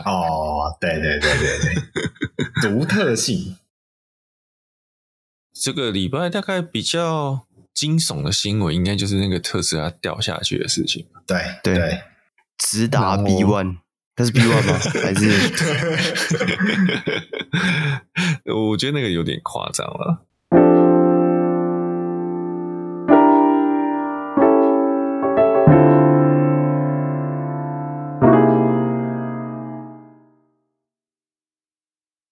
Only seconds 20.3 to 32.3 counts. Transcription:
grand piano
20.52 F3 C4 D4 G4
20.57 A4
23.08 D4 E4 G4
23.13 A#4
24.37 C#4 E4 G4
24.42 A4
25.23 G4 C#5
25.37 A4 E5
25.54 G4 C#5
25.67 D3 C4 E4 F4
25.72 A4
28.21 C3 A#3 D#4 E4
28.27 F#4
28.33 G#4

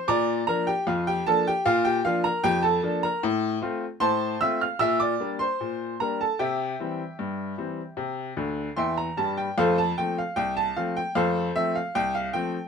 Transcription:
upright piano
0.08 A#2 D5 A#5 D6
0.47 F3 A#3 D4 A#4 A#5
0.67 G4 G5
0.87 F2 F4 F5
1.07 G4 G5
1.27 F3 A#3 D4 A4 A5
1.47 G4 G5
1.65 A#2 F4 F5
1.85 G4 G5
2.05 F3 A#3 D4 F4 F5
2.24 A#4 A#5
2.44 F2 G4 G5
2.63 A4 A5
2.83 F3 A#3 D4
3.03 A#4 A#5
3.23 A2
3.61 A3 C4 F4
4.00 A2 C5 A5 C6
4.41 A3 C4 F4 E5 E6
4.61 F5 F6
4.79 A#2 E5 E6
5.00 D5 D6
5.20 G3 A#3 D4
5.39 C5 C6
5.61 A#2
6.00 G3 A#3 D4 A#4 A#5
6.21 A4 A5
6.39 C3 G4 E5 G5
6.79 E3 G3 C4
7.19 G2
7.58 E3 G3 C4
7.97 C3
8.37 D2 D3
8.76 E2 E3 E5 G5 C6
8.97 A#5
9.17 G2 G3 A5
9.37 G5
9.58 F2 A3 A4 C5 F5
9.78 A5
9.98 F3 A3 C4 G5
10.18 F5
10.36 C2 G5
10.57 A5
10.76 F3 A3 C4 F5
10.97 G5
11.15 F2 A3 A4 C5 F5
11.56 F3 A3 C4 E5
11.75 F5
11.95 C2 G5
12.15 F5
12.33 F3 A3 C4 G5

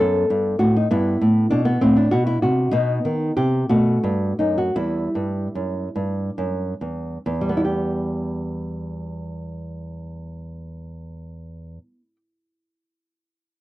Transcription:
nylon-string guitar
0.00 F#2 B3 A4
0.30 G2
0.59 A2 F#4
0.77 D#4
0.91 G2 B3 E4
1.21 A2
1.50 B2 D4
1.65 B3
1.81 A2 C4
1.96 D4
2.11 B2 F#4
2.27 E4
2.42 C3 F#4
2.71 B2 B3 D#4
3.05 D#3
3.37 C3 G4
3.69 B2 A3 F#4
4.04 G2
4.39 F#2 D#4
4.58 F#4
4.76 E2 G3 E4
5.15 G2
5.55 F#2
5.96 G2
6.38 F#2
6.81 E2
7.26 E2
7.41 G3
7.49 B3
7.57 E4
7.65 G4

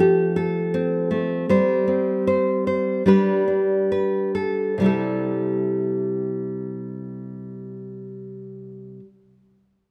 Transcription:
nylon-string guitar
Already playing: F3 A3 C4 A4
0.00 G4
0.36 A4
0.74 C4
1.11 A3
1.49 G3 C5
1.88 C4
2.27 C5
2.67 C5
3.06 G3 D4 G4 B4
3.48 D4
3.92 B4
4.35 A4
4.78 C3 G3 E4
4.84 G4 A4

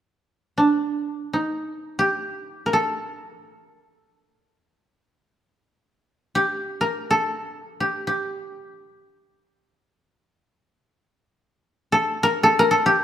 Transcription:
koto
0.58 D4
1.33 D#4
1.99 G4
2.66 A#4
2.73 A4
6.35 G4
6.81 A#4
7.11 A4
7.80 G4
8.07 G4
11.92 A4
12.23 A#4
12.43 A4
12.59 A#4
12.71 A4
12.86 G4

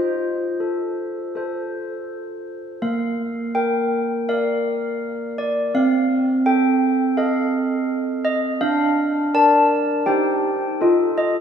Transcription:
handbells
Already playing: F4 C5
0.60 A4
1.35 A4 C5
2.82 A#3 F5
3.55 A#4 G5
4.29 A#4 D5 F5
5.38 D5
5.74 C4 F5
6.46 A4 G5
7.17 A4 D#5 F5
8.25 D#5
8.61 D4 F5
9.34 A#4 D5 A5
10.06 D#4 G4 C5 G5
10.81 F4 A4 D#5
11.18 D#5

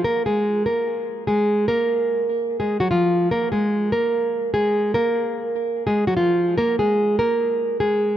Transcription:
nylon-string guitar
0.04 A#3 A#4
0.26 G#3 G#4
0.66 A#3 A#4
1.27 G#3 G#4
1.68 A#3 A#4
2.60 G#3 G#4
2.80 F#3 F#4
2.91 F3 F4
3.31 A#3 A#4
3.52 G#3 G#4
3.92 A#3 A#4
4.54 G#3 G#4
4.94 A#3 A#4
5.87 G#3 G#4
6.07 F#3 F#4
6.17 F3 F4
6.58 A#3 A#4
6.79 G#3 G#4
7.19 A#3 A#4
7.80 G#3 G#4

